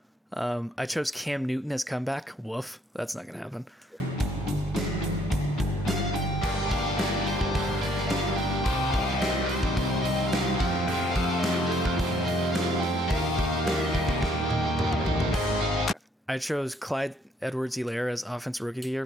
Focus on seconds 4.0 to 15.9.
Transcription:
Already playing: F2 C3
4.18 G1 G2 D3, kick, closed hi-hat
4.47 G2 D3, closed hi-hat
4.74 G2 E3, snare, closed hi-hat
5.01 G2 E3, closed hi-hat
5.30 G1 G2 D3, kick, closed hi-hat
5.58 G1 G2 D3, kick, closed hi-hat
5.85 G2 D3 F5, snare, closed hi-hat
6.14 G2 D3 G5, closed hi-hat
6.41 G1 G2 D3 G3 A#3 D4 G4 D5, kick, crash
6.68 G1 G3 A#3 D4 G4 F5, kick, open hi-hat
6.97 G3 A#3 D5, snare, open hi-hat
7.25 G3 A#3 D4 G4 C5, open hi-hat
7.41 G1, kick
7.53 G1 G2 D3 G3 A#3 D4 G4, kick, open hi-hat
7.80 G3 A#3 D4 G4 D5, open hi-hat
7.97 snare
8.08 G3 A#3 D4 G4 F5, snare, open hi-hat
8.36 G3 A#3 D4 G4 G5, open hi-hat
8.64 C2 C3 D#3 G3 C4 D#4 G4 D#5, kick, open hi-hat
8.91 C2 C4 D#4 G4 F5, kick, open hi-hat
9.18 G3 C4 D#4 D#5, open hi-hat
9.22 G4, snare
9.46 G3 D#4 G4 C5, open hi-hat
9.50 C4
9.63 A1, kick
9.76 C2 C3 G3 C4 D#4 G4, kick, open hi-hat
10.02 C4 D#5, open hi-hat
10.28 G3 F5
10.32 C4 D#4 G4, snare, open hi-hat
10.56 F2 C3 F3 A3 C4 G4 G5
10.60 F2 A3 C4 F4 G4 C5, kick, open hi-hat
10.87 F2 F3 A3 C4 F4 G4 A4, open hi-hat
11.11 G4 F5
11.15 F2 F4 A4, kick, open hi-hat
11.39 A3 D#5
11.43 F4 G4 A4, snare, open hi-hat
11.67 G4 C5
11.71 C4 F4, open hi-hat
11.85 F2, kick
11.97 F2 F3 G3 A3 C4 F4 G4 C5, kick, open hi-hat
12.24 F4 G4 D#5, open hi-hat
12.29 C4
12.52 A3 C4 F4 G4 C5 F5, snare, open hi-hat
12.80 C4 F4 G4 A4 G5, open hi-hat
13.08 D#2 D#3 G3 A#3 D#4 G4 A#4 D#5 F5, kick, open hi-hat
13.12 G4
13.36 D#2 A#3 D#4 G4, kick, open hi-hat
13.64 G3 A#3 D#4 G4 A#4, snare, open hi-hat
13.83 D#5
13.92 G3 A#3 D#4 G4, kick, open hi-hat
14.09 C2, kick
14.20 D#2 D#3 G3 A#3 D#4 G4 A#4 G5, kick, snare
14.47 A#3 D#4 G4, high tom
14.76 G3 A#3 D#4 G4 A#4, mid tom
14.93 mid tom
15.04 A1 A3 A#3 B3 D#4 G4, floor tom
15.10 C4 D4
15.15 E4 F4
15.20 G4 A4, floor tom
15.28 B4 C5
15.32 G#1 G#2 D#3 G#3 C4 D#4 G#4 C5 D5 D#5, kick, crash
15.62 G#3 C4 D#4 F5
15.88 G#2 D#3 G#3 C4 D#4 G#4 C5, snare, clap

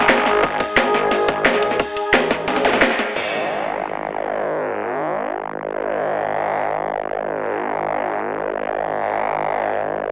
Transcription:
Already playing: G#1 G#3 D#4 G#4
0.01 snare
0.09 snare, closed hi-hat, ride
0.18 snare
0.26 snare, closed hi-hat, ride
0.43 G#1, kick, closed hi-hat, ride
0.60 kick, closed hi-hat, ride
0.77 G#1, snare, closed hi-hat, ride
0.94 G#1, snare, closed hi-hat, open hi-hat
1.11 snare, closed hi-hat, ride
1.28 kick, closed hi-hat, ride
1.45 B1, snare, closed hi-hat, ride
1.54 snare
1.62 closed hi-hat, ride
1.71 snare
1.80 kick, closed hi-hat, ride
1.97 closed hi-hat, ride
2.14 A1, snare, closed hi-hat, ride
2.31 kick, snare, closed hi-hat, ride
2.48 B1, snare, closed hi-hat, ride
2.56 snare, ride
2.65 snare, closed hi-hat, ride, zap
2.73 snare, ride
2.82 snare, closed hi-hat, ride
2.90 snare
2.99 snare, closed hi-hat
3.16 G#1 G#3 D#4 G#4, crash, impact
8.61 G#1 F#4

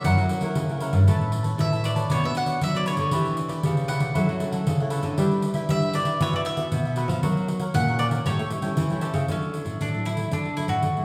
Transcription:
0.03 F#2 F#3 C#4 E4 A#4 C#5 F#5, pandeiro
0.17 F#3 C#5 F#5, pandeiro
0.22 A#4
0.29 C#4 E4 A#4, muted cavaquinho stroke, pandeiro
0.41 C#4 E4 A#4 C#5 F#5, pandeiro
0.55 C#3, pandeiro
0.69 C#4 E4 A#4 C#5 F#5, pandeiro
0.80 E4 A#4 C#5 F#5, pandeiro
0.93 G2 A#4 C#5 F#5, pandeiro
1.07 A2 A3 C#4 E4 A4 B4 C#5 A5, pandeiro
1.21 pandeiro
1.32 muted cavaquinho stroke, pandeiro
1.43 B4 C#5 A5, pandeiro
1.58 A2 E3 C#4 E4 B4 E5, pandeiro
1.72 B4 C#5 A5, pandeiro
1.83 A4 B4 C#5 D5 A5, pandeiro
1.95 B4 C#5 A5, pandeiro
2.10 B2 B3 D4 F#4 B4 C#5 D5, pandeiro
2.24 B3 B4 E5, pandeiro
2.34 D4 F#4 C#5 F#5, muted cavaquinho stroke, pandeiro
2.45 B4 C#5 D5, pandeiro
2.61 F#3 E5, pandeiro
2.73 D4 F#4 B4 C#5 D5, pandeiro
2.85 D4 B4 C#5 D5, pandeiro
2.97 D3 B4 C#5 D5, pandeiro
3.11 E3 D4 E4 G4 B4 D5, pandeiro
3.25 pandeiro
3.37 muted cavaquinho stroke, pandeiro
3.48 G4 B4 D5, pandeiro
3.63 B2 C#3 G4 B4, pandeiro
3.77 G4 B4 D5, pandeiro
3.88 E4 G4 B4 D5 F#5, pandeiro
4.00 G4 B4 D5, pandeiro
4.14 F#3 C#4 E4 A4 C#5 F#5, pandeiro
4.28 F#3 A4 C#5 F#5, pandeiro
4.39 C#4 E4 A4, muted cavaquinho stroke, pandeiro
4.52 A4 C#5 F#5, pandeiro
4.66 C#3, pandeiro
4.80 C#4 E4 A4 C#5 F#5, pandeiro
4.90 E4 A4 C#5 F#5, pandeiro
5.03 D3 A4 C#5 F#5, pandeiro
5.17 G3 D4 E4 G4 B4 E5, pandeiro
5.31 pandeiro
5.42 muted cavaquinho stroke, pandeiro
5.53 D4 E4 G4 B4 E5, pandeiro
5.68 D3 G3 E5, pandeiro
5.82 G4 B4 E5, pandeiro
5.93 D4 E4 G4 B4 D5 E5, pandeiro
6.05 G4 B4 E5, pandeiro
6.19 E3 B3 F#4 B4 C#5 E5 F#5, pandeiro
6.33 E3 B4 D5 E5 F#5, pandeiro
6.45 E5, muted cavaquinho stroke, pandeiro
6.56 B3 F#4 B4 E5 F#5, pandeiro
6.71 B2, pandeiro
6.85 B4 E5 F#5, pandeiro
6.96 B3 F#4 B4 E5 F#5, pandeiro
7.08 F3 B4 E5 F#5, pandeiro
7.22 F#3 C#4 F#4 A#4 C#5 F#5, pandeiro
7.37 pandeiro
7.48 muted cavaquinho stroke, pandeiro
7.59 A#4 C#5 F#5, pandeiro
7.74 A#2 C#3 C#4 F#4 A#4 F#5, pandeiro
7.88 A#4 C#5 F#5, pandeiro
7.99 F#4 A#4 C#5 D5 F#5, pandeiro
8.11 A#4 C#5 F#5, pandeiro
8.26 A2 G3 C#4 E4 G4 A4 C#5 G5, pandeiro
8.39 A3 A4 C#5 G5, pandeiro
8.50 G3 C#4 E4, muted cavaquinho stroke, pandeiro
8.62 G3 C#4 E4 A4 C#5 G5, pandeiro
8.77 E3, pandeiro
8.90 G3 C#4 E4 A4 C#5 G5, pandeiro
9.01 G4 A4 C#5 G5, pandeiro
9.13 C#3 A4 C#5 G5, pandeiro
9.28 D3 F#3 A3 C#4 E4, pandeiro
9.43 pandeiro
9.53 F#3 A3 E4, pandeiro
9.65 A2, pandeiro
9.80 A2 D4, pandeiro
9.93 F#3 A3 E4, pandeiro
10.05 E4, pandeiro
10.17 F#3 A3 E4, pandeiro
10.31 D3 F#3 A3 D4 E4, pandeiro
10.45 pandeiro
10.56 F#3 A3 E4, pandeiro
10.68 A2 F#4, pandeiro
10.82 A2, pandeiro
10.97 F#3 A3 E4, pandeiro

